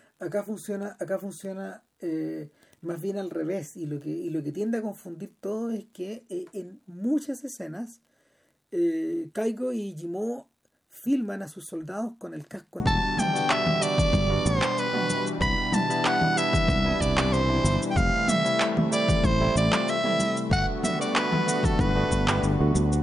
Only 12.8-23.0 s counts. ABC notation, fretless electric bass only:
X:1
M:4/4
L:1/16
Q:1/4=94
K:Em
V:1 name="Fretless electric bass" clef=bass
E,,, z6 z G,,, z A,,, z4 z | C,, z6 z C,, z C,,4 G,,, z | =F,,, z6 z A,,, z A,,, z4 z | G,,, z6 z G,,, z G,,,2 G,,, D,, D,, z |]